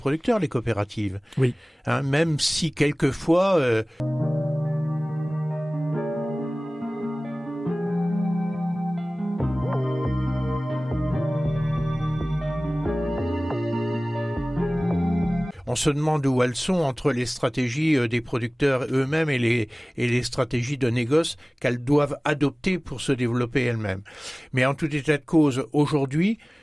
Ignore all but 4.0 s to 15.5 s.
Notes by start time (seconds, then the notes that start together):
Already playing: C3 A#3 C4 D#4 C5 D#5
4.01 D#4
4.19 D#3 A#3 D#4 G4
4.24 D5
4.44 D#3
4.65 D5
5.09 D#3
5.30 D#3
5.51 D#5
5.74 D4
5.92 D3 A#3 F4 G#4
5.97 D5
6.16 A#3
6.38 D4
6.82 A#3
7.03 A#3
7.25 D5
7.46 D4
7.65 F3 G#3 F4 G4 G5
7.70 G#4
7.89 F3
8.11 G#3
8.54 F3
8.76 F3
8.97 F5
9.18 G#3
9.38 C2 C3 A#3 C4 D#4 A#4 D#5 C6
9.43 C5
9.62 G3 C4
9.73 C3
9.83 D#4
10.05 C2
10.27 C4
10.48 C4
10.69 C3 A#3 D#4 C5 D#5
10.91 A#1 D#4
11.10 A#2 D#3 A#3 D#4 G4 D6
11.15 D5
11.34 D#3
11.45 D#1
11.56 D5
11.78 D#1
12.00 D#3
12.21 G1 D#3
12.41 D#5
12.53 A#1
12.64 D4
12.69 G1
12.83 A#1 A#3 F4 G#4 D5 A#5
12.88 D5
13.07 A#3
13.18 F2
13.29 D4
13.50 A#2
13.72 A#3
13.93 A#3
14.15 D5
14.37 F1 D4
14.56 F3 F4 G4 F5 G5
14.61 G#4
14.80 C3 F3
14.91 F2
15.02 G#3
15.23 F1
15.44 F3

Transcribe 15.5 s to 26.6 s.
on se demande où elles sont entre les stratégies des producteurs eux-mêmes et les, et les stratégies de négoce qu'elles doivent adopter pour se développer elles-mêmes. Mais en tout état de cause, aujourd'hui,